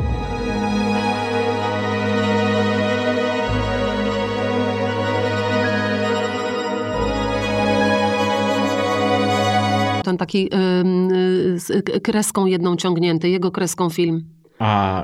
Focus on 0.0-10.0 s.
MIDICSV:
0, 0, Header, 1, 9, 480
1, 0, Start_track
1, 0, Time_signature, 4, 2, 24, 8
1, 0, Key_signature, 5, "minor"
1, 0, Tempo, 869565
1, 5533, End_track
2, 0, Start_track
2, 0, Title_t, "Celesta"
2, 0, Program_c, 0, 8
2, 0, Control_c, 0, 64, 127
2, 7, Control_c, 0, 64, 0
2, 109, Control_c, 0, 64, 127
2, 971, Note_on_c, 0, 95, 20
2, 1440, Note_on_c, 0, 94, 17
2, 2382, Note_off_c, 0, 95, 0
2, 2857, Note_off_c, 0, 94, 0
2, 3114, Note_on_c, 0, 92, 26
2, 3832, Note_on_c, 0, 71, 19
2, 3832, Note_on_c, 0, 83, 20
2, 3849, Control_c, 0, 64, 0
2, 3931, Control_c, 0, 64, 127
2, 4304, Note_off_c, 0, 92, 0
2, 4311, Note_on_c, 0, 92, 28
2, 5253, Note_off_c, 0, 71, 0
2, 5253, Note_off_c, 0, 83, 0
2, 5533, Note_off_c, 0, 92, 0
2, 5533, End_track
3, 0, Start_track
3, 0, Title_t, "Violin section"
3, 0, Program_c, 1, 48
3, 4, Note_on_c, 1, 87, 18
3, 6, Note_on_c, 1, 95, 20
3, 475, Note_on_c, 1, 85, 21
3, 2619, Note_off_c, 1, 87, 0
3, 3574, Note_off_c, 1, 85, 0
3, 3580, Note_off_c, 1, 95, 0
3, 5533, End_track
4, 0, Start_track
4, 0, Title_t, "Violin section"
4, 0, Program_c, 2, 48
4, 0, Note_on_c, 2, 80, 39
4, 933, Note_off_c, 2, 80, 0
4, 960, Note_on_c, 2, 75, 42
4, 1900, Note_off_c, 2, 75, 0
4, 1918, Note_on_c, 2, 73, 38
4, 2859, Note_off_c, 2, 73, 0
4, 2872, Note_on_c, 2, 75, 42
4, 3595, Note_off_c, 2, 75, 0
4, 3830, Note_on_c, 2, 80, 49
4, 4772, Note_off_c, 2, 80, 0
4, 4794, Note_on_c, 2, 78, 52
4, 5533, Note_off_c, 2, 78, 0
4, 5533, End_track
5, 0, Start_track
5, 0, Title_t, "Synth texture"
5, 0, Program_c, 3, 99
5, 0, Note_on_c, 3, 59, 44
5, 0, Note_on_c, 3, 70, 43
5, 0, Note_on_c, 3, 75, 41
5, 1893, Note_off_c, 3, 59, 0
5, 1894, Note_off_c, 3, 70, 0
5, 1894, Note_off_c, 3, 75, 0
5, 1905, Note_on_c, 3, 59, 43
5, 1906, Note_on_c, 3, 70, 46
5, 1906, Note_on_c, 3, 75, 46
5, 3810, Note_off_c, 3, 59, 0
5, 3810, Note_off_c, 3, 70, 0
5, 3810, Note_off_c, 3, 75, 0
5, 3838, Note_on_c, 3, 73, 45
5, 3841, Note_on_c, 3, 83, 46
5, 3842, Note_on_c, 3, 75, 47
5, 5533, Note_off_c, 3, 73, 0
5, 5533, Note_off_c, 3, 75, 0
5, 5533, Note_off_c, 3, 83, 0
5, 5533, End_track
6, 0, Start_track
6, 0, Title_t, "Violin section"
6, 0, Program_c, 4, 48
6, 11, Note_on_c, 4, 59, 23
6, 11, Note_on_c, 4, 70, 25
6, 1902, Note_off_c, 4, 59, 0
6, 1902, Note_off_c, 4, 70, 0
6, 1914, Note_on_c, 4, 59, 25
6, 1915, Note_on_c, 4, 70, 25
6, 3814, Note_off_c, 4, 59, 0
6, 3814, Note_off_c, 4, 70, 0
6, 3842, Note_on_c, 4, 61, 30
6, 3842, Note_on_c, 4, 71, 31
6, 5533, Note_off_c, 4, 61, 0
6, 5533, Note_off_c, 4, 71, 0
6, 5533, End_track
7, 0, Start_track
7, 0, Title_t, "Cello section"
7, 0, Program_c, 5, 48
7, 2, Note_on_c, 5, 44, 29
7, 1898, Note_off_c, 5, 44, 0
7, 1915, Note_on_c, 5, 44, 28
7, 3814, Note_off_c, 5, 44, 0
7, 3834, Note_on_c, 5, 44, 39
7, 5533, Note_off_c, 5, 44, 0
7, 5533, End_track
8, 0, Start_track
8, 0, Title_t, "Double bass section"
8, 0, Program_c, 6, 48
8, 1, Note_on_c, 6, 32, 27
8, 457, Note_off_c, 6, 32, 0
8, 1921, Note_on_c, 6, 32, 30
8, 2377, Note_off_c, 6, 32, 0
8, 3837, Note_on_c, 6, 32, 33
8, 4295, Note_off_c, 6, 32, 0
8, 5533, End_track
9, 0, Start_track
9, 0, Title_t, "Impact"
9, 0, Program_c, 7, 103
9, 0, Note_on_c, 7, 60, 26
9, 1918, Note_off_c, 7, 60, 0
9, 5533, End_track
0, 0, End_of_file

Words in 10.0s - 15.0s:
ten taki z kreską jedną ciągnięty, jego kreską film. A,